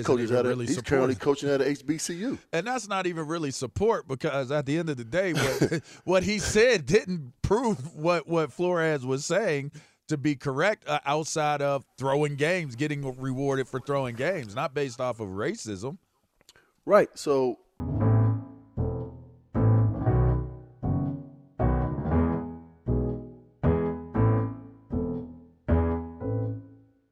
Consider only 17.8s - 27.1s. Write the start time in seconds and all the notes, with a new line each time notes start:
Already playing: G1
17.82 F#1
17.88 G1
17.94 G#1
18.00 A1 A2 E3 B3 C4 A4
18.78 E1 E2 E3 B3 C4 A4
19.55 A1 A2 E3 B3 C4 A4
19.81 A1
19.87 G#1
19.93 A1
20.01 A#1
20.06 B1 B2 D#3 F#3 B3 F#4
20.83 F#1 F#2 D#3 F#3 B3 F#4
21.59 B1 B2 D#3 F#3 B3 F#4
21.85 D2
21.92 C#2
21.98 D2
22.05 D#2
22.10 E2 E3 G#3 B3 G#4
22.87 B1 B2 E3 G#3 B3 G#4
23.63 E2 E3 G#3 B3 G#4
24.14 A1 A2 E3 B3 C4 A4
24.92 E1 E2 E3 B3 C4 A4
25.68 E2 E3 B3 D4 G#4
26.20 A1 C4 A4 B4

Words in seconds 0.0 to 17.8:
coaches at a, he's currently coaching at HBCU. And that's not even really support because at the end of the day, what, what he said didn't prove what, what Flores was saying to be correct uh, outside of throwing games, getting rewarded for throwing games, not based off of racism. Right. So,